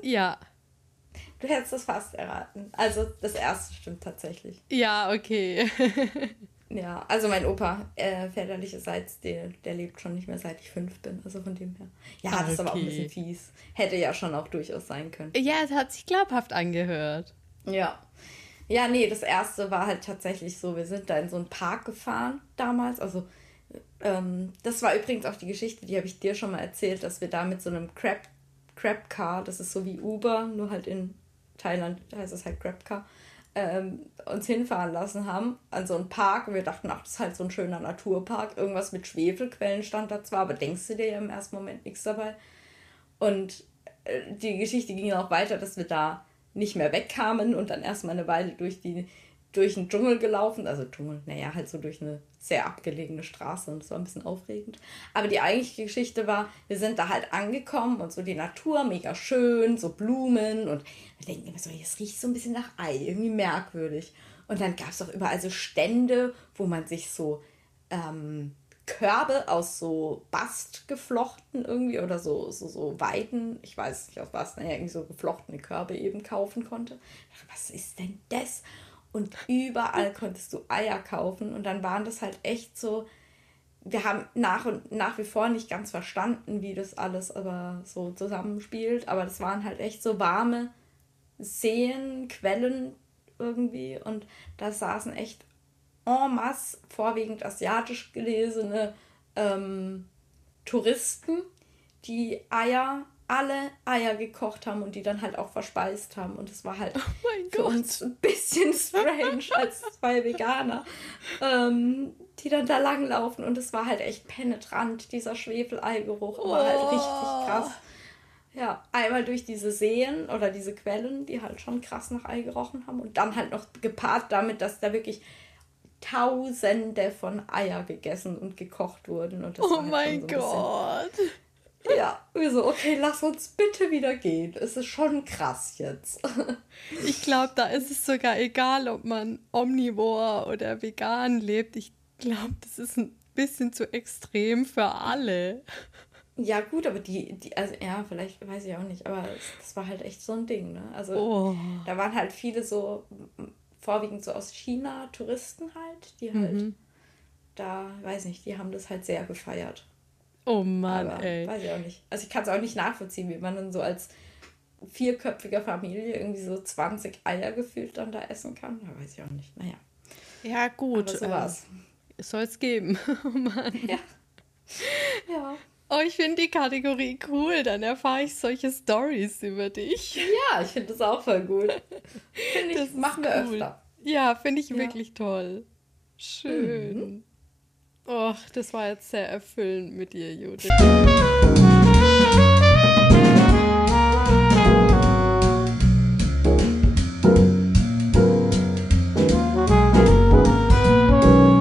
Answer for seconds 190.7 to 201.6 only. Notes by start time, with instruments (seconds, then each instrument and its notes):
Already playing: trumpet F5
190.78 upright bass D#2, grand piano C#3 F#3 B3 F4 G#4, trumpet D#5, snare, hi-hat pedal, ride
191.04 trumpet C#5, kick
191.17 upright bass C#2, ride
191.22 trumpet B4
191.42 grand piano D#3 G#3 C#4 F#4 A#4, kick, ride
191.46 trumpet D#4
191.56 upright bass B1, hi-hat pedal, ride
191.60 trumpet F#4
191.69 snare
191.81 snare
191.85 trumpet A#4
191.94 upright bass D#2, ride
192.01 trumpet B4
192.19 snare
192.25 trumpet A#4
192.32 upright bass F#2, hi-hat pedal, ride
192.38 trumpet C#5
192.56 ride
192.61 trumpet D5
192.71 upright bass B2
192.75 trumpet D#5
192.83 mid tom
192.96 mid tom
193.09 upright bass A#2, grand piano D#3 G#3 C#4 F#4 A#4, trombone F3, trumpet F4, snare, hi-hat pedal
193.23 snare
193.34 trombone F#3, snare
193.39 trumpet F#4
193.48 upright bass D#2, trombone G#3, trumpet G#4, kick, crash
193.87 upright bass C#2, trombone A#3, trumpet A#4, hi-hat pedal, ride
194.12 trombone B3, ride
194.16 trumpet B4
194.25 upright bass B1, trombone A#3, snare, ride
194.30 trumpet A#4
194.50 trombone G#3, snare, ride
194.56 trumpet G#4
194.64 upright bass A#1, grand piano C#3 F#3 B3 A#4 F5, hi-hat pedal
194.89 trombone F#3, kick, ride
194.93 trumpet F#4
195.02 upright bass G#1, ride
195.42 upright bass A#1, hi-hat pedal, ride
195.66 ride
195.80 upright bass B1, ride
196.19 upright bass C#2, hi-hat pedal, ride
196.44 grand piano F3 A#3 D#4 G#4 C#5, ride
196.58 upright bass D#2, snare, ride
196.83 kick
196.96 upright bass F2, hi-hat pedal, ride
197.23 grand piano C#3 F#3 B3 F4 A#4, ride
197.35 upright bass F#2, ride
197.75 upright bass A#2, hi-hat pedal, ride
198.00 ride
198.13 upright bass G#2, grand piano C#3 F#3 B3 F4 A#4, ride
198.51 upright bass F#2, hi-hat pedal, ride
198.77 ride
198.90 upright bass F2, ride
199.16 grand piano D#3 G#3 C#4 F#4 B4, snare
199.28 upright bass D#2, trombone F3, trumpet F4, hi-hat pedal, ride
199.52 trombone F#3
199.56 trumpet F#4
199.66 upright bass B1, trombone G#3, trumpet G#4, ride
199.92 grand piano C#3 F#3 B3 F4 A#4, trombone G#3, trumpet G#4, snare
200.05 upright bass F#1, trombone A#3, trumpet A#4, hi-hat pedal, ride
200.30 grand piano D#3 G#3 C#4 F#4 G#4, trombone B3, trumpet B4, kick
200.44 upright bass G#1, trombone A#3, trumpet A#4, ride
200.68 trombone B3, trumpet B4, kick, crash
200.83 upright bass A#1, hi-hat pedal
201.08 trombone C#4, trumpet C#5, kick
201.22 upright bass B1, grand piano D#3 G#3 C#4 F#4 B4, ride